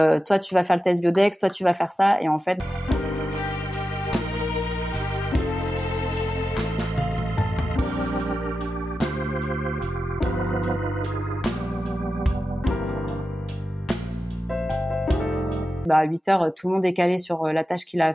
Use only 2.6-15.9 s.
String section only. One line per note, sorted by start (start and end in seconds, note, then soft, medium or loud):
2.60 2.88 D4 medium
2.60 2.88 F4 medium
3.32 3.70 G4 loud
3.73 4.11 G4 medium
4.12 5.32 D#4 medium
4.12 4.94 A#4 loud
4.92 5.34 G4 medium
5.32 7.34 C4 medium
5.32 7.34 D#4 medium
5.32 7.37 A4 medium